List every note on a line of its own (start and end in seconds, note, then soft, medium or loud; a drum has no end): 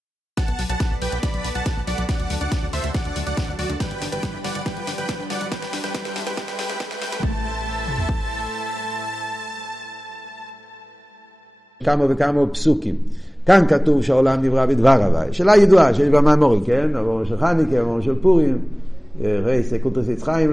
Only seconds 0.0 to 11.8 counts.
0.37 0.44 F#3 medium
0.37 2.07 B3 medium
0.37 3.77 F#4 medium
0.37 3.77 A4 medium
0.37 2.07 D5 medium
0.37 0.62 F#5 medium
0.37 0.62 A5 medium
0.37 2.07 B5 medium
0.37 kick loud
0.37 snare soft
0.37 closed hi-hat medium
0.37 riser medium
0.48 0.55 B1 medium
0.48 0.53 B3 medium
0.48 closed hi-hat soft
0.59 0.65 B1 loud
0.59 0.66 F#3 medium
0.59 open hi-hat loud
0.69 0.76 B1 medium
0.69 0.77 F#3 medium
0.69 0.95 F#5 medium
0.69 0.95 A5 loud
0.69 closed hi-hat soft
0.69 mid tom medium
0.80 0.85 B3 medium
0.80 kick loud
0.80 snare medium
0.80 closed hi-hat medium
0.91 0.98 B1 medium
0.91 0.98 F#3 medium
1.02 1.08 B1 loud
1.02 1.09 F#3 medium
1.02 1.18 B4 medium
1.02 1.18 G5 medium
1.02 open hi-hat medium
1.12 1.19 B1 medium
1.12 1.17 B3 medium
1.12 closed hi-hat medium
1.12 mid tom medium
1.23 1.30 F#3 medium
1.23 1.48 D5 medium
1.23 1.48 B5 medium
1.23 kick loud
1.23 snare soft
1.23 closed hi-hat medium
1.34 1.41 B1 medium
1.34 1.41 F#3 medium
1.34 closed hi-hat soft
1.44 1.51 B1 loud
1.44 1.49 B3 medium
1.44 open hi-hat loud
1.55 1.62 B1 medium
1.55 1.62 F#3 medium
1.55 1.80 F#5 medium
1.55 1.80 A5 loud
1.55 closed hi-hat medium
1.66 1.73 F#3 medium
1.66 kick loud
1.66 snare medium
1.66 closed hi-hat medium
1.77 1.83 B1 medium
1.77 1.81 B3 medium
1.87 1.94 B1 loud
1.87 1.94 F#3 medium
1.87 2.04 D5 medium
1.87 2.04 F#5 medium
1.87 open hi-hat medium
1.87 mid tom medium
1.98 2.05 B1 medium
1.98 2.05 F#3 medium
1.98 closed hi-hat medium
2.09 3.78 D3 medium
2.09 5.48 D4 medium
2.09 2.13 D4 medium
2.09 2.34 D5 medium
2.09 2.34 F#5 medium
2.09 3.78 A5 medium
2.09 kick loud
2.09 snare medium
2.09 closed hi-hat medium
2.19 2.26 D2 medium
2.19 2.27 F#3 medium
2.19 closed hi-hat soft
2.30 2.37 D2 loud
2.30 2.37 F#3 medium
2.30 open hi-hat loud
2.41 2.48 D2 medium
2.41 2.46 D4 medium
2.41 2.66 D5 medium
2.41 2.66 F#5 loud
2.41 closed hi-hat soft
2.41 mid tom medium
2.52 2.59 F#3 medium
2.52 kick loud
2.52 snare medium
2.52 closed hi-hat medium
2.62 2.69 D2 medium
2.62 2.69 F#3 medium
2.73 2.80 D2 loud
2.73 2.78 D4 medium
2.73 2.90 C5 medium
2.73 2.90 E5 medium
2.73 open hi-hat medium
2.84 2.91 D2 medium
2.84 2.91 F#3 medium
2.84 closed hi-hat medium
2.84 mid tom medium
2.94 3.02 F#3 medium
2.94 3.20 D5 medium
2.94 3.20 F#5 medium
2.94 kick loud
2.94 snare medium
2.94 closed hi-hat medium
3.05 3.12 D2 medium
3.05 3.10 D4 medium
3.05 closed hi-hat soft
3.16 3.23 D2 loud
3.16 3.23 F#3 medium
3.16 open hi-hat loud
3.27 3.33 D2 medium
3.27 3.34 F#3 medium
3.27 3.52 D5 medium
3.27 3.52 F#5 loud
3.27 closed hi-hat medium
3.37 3.42 D4 medium
3.37 kick loud
3.37 snare medium
3.37 closed hi-hat medium
3.48 3.55 D2 medium
3.48 3.55 F#3 medium
3.48 mid tom medium
3.59 3.66 D2 loud
3.59 3.66 F#3 medium
3.59 3.75 F#4 medium
3.59 3.75 D5 medium
3.59 open hi-hat medium
3.69 3.76 D2 medium
3.69 3.74 D4 medium
3.69 closed hi-hat medium
3.69 mid tom medium
3.80 3.87 G3 medium
3.80 5.50 G4 medium
3.80 5.50 B4 medium
3.80 4.05 B4 medium
3.80 4.05 G5 medium
3.80 kick loud
3.80 snare medium
3.80 closed hi-hat medium
3.91 3.98 G1 medium
3.91 3.98 G3 medium
3.91 closed hi-hat soft
4.02 4.08 G1 loud
4.02 4.06 D4 medium
4.02 snare medium
4.02 open hi-hat loud
4.12 4.19 G1 medium
4.12 4.19 G3 medium
4.12 4.37 B4 medium
4.12 4.37 G5 medium
4.12 closed hi-hat soft
4.12 mid tom medium
4.23 4.30 G3 medium
4.23 kick loud
4.23 snare medium
4.23 closed hi-hat medium
4.34 4.40 G1 medium
4.34 4.38 D4 medium
4.44 4.51 G1 loud
4.44 4.51 G3 medium
4.44 4.61 D5 medium
4.44 4.61 F#5 medium
4.44 snare medium
4.44 open hi-hat loud
4.55 4.62 G1 loud
4.55 4.62 G3 medium
4.55 closed hi-hat medium
4.55 mid tom medium
4.66 4.73 G3 medium
4.66 4.91 B4 medium
4.66 4.91 G5 medium
4.66 kick loud
4.66 snare medium
4.66 closed hi-hat medium
4.77 4.83 G1 medium
4.77 4.84 G3 medium
4.77 closed hi-hat soft
4.87 4.94 G1 loud
4.87 4.92 D4 medium
4.87 snare medium
4.87 open hi-hat loud
4.98 5.05 G1 medium
4.98 5.05 G3 medium
4.98 5.23 B4 medium
4.98 5.23 G5 medium
4.98 closed hi-hat soft
5.09 5.16 G3 medium
5.09 kick loud
5.09 snare medium
5.09 closed hi-hat medium
5.19 5.26 G1 medium
5.19 5.24 D4 medium
5.30 5.37 G1 loud
5.30 5.37 G3 medium
5.30 5.47 D5 medium
5.30 5.47 F#5 medium
5.30 snare medium
5.30 open hi-hat loud
5.30 mid tom medium
5.41 5.48 G1 medium
5.41 5.48 G3 medium
5.41 closed hi-hat medium
5.52 5.59 G3 medium
5.52 7.21 E4 medium
5.52 7.21 A4 medium
5.52 5.77 B4 medium
5.52 7.21 C5 medium
5.52 5.77 G5 loud
5.52 kick loud
5.52 snare medium
5.52 closed hi-hat medium
5.62 5.69 A1 medium
5.62 5.69 G3 medium
5.62 snare medium
5.62 closed hi-hat soft
5.73 5.80 A1 loud
5.73 5.78 D4 medium
5.73 snare medium
5.73 open hi-hat loud
5.84 5.90 A1 medium
5.84 5.91 G3 medium
5.84 5.93 B4 medium
5.84 5.93 G5 medium
5.84 snare medium
5.84 closed hi-hat soft
5.84 mid tom medium
5.94 6.20 B4 medium
5.94 6.20 G5 loud
5.94 kick loud
5.94 snare loud
5.94 closed hi-hat medium
6.05 6.12 A1 medium
6.05 6.12 G3 medium
6.05 snare medium
6.05 closed hi-hat soft
6.16 6.23 A1 loud
6.16 6.21 D4 medium
6.16 snare loud
6.16 open hi-hat medium
6.27 6.33 A1 medium
6.27 6.34 G3 medium
6.27 6.36 B4 medium
6.27 6.36 G5 loud
6.27 snare medium
6.27 closed hi-hat medium
6.27 mid tom medium
6.37 6.44 G3 medium
6.37 6.57 B4 medium
6.37 6.57 G5 loud
6.37 kick loud
6.37 snare loud
6.37 closed hi-hat medium
6.48 6.55 A1 medium
6.48 6.55 G3 medium
6.48 snare medium
6.48 closed hi-hat soft
6.59 6.65 A1 loud
6.59 6.66 G3 medium
6.59 6.78 B4 medium
6.59 6.78 G5 loud
6.59 snare loud
6.59 open hi-hat loud
6.69 6.76 A1 medium
6.69 6.77 G3 medium
6.69 snare medium
6.69 closed hi-hat soft
6.80 6.87 G3 medium
6.80 7.00 B4 medium
6.80 7.00 G5 loud
6.80 kick loud
6.80 snare loud
6.80 closed hi-hat medium
6.91 6.98 A1 medium
6.91 6.98 G3 medium
6.91 snare loud
6.91 mid tom medium
7.02 7.08 A1 loud
7.02 7.09 G3 medium
7.02 7.21 B4 medium
7.02 7.21 G5 loud
7.02 snare loud
7.02 open hi-hat medium
7.12 7.19 A1 medium
7.12 7.19 G3 medium
7.12 snare loud
7.12 closed hi-hat medium
7.12 mid tom medium
7.23 8.48 A1 loud
7.23 10.49 A2 medium
7.23 10.49 A3 medium
7.23 7.43 A3 medium
7.23 10.49 E4 medium
7.23 10.49 C5 medium
7.23 10.49 E5 medium
7.23 10.49 A5 loud
7.23 kick loud
7.87 mid tom medium
7.98 floor tom medium
8.09 kick medium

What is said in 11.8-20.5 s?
כמה וכמה פסוקים. כאן כתוב שהעולם נברא בדבר הוואי. שאלה ידועה שיש במימורים, כן? המור של חניקה, המור של פורים, רייס, קולטוס יצחיים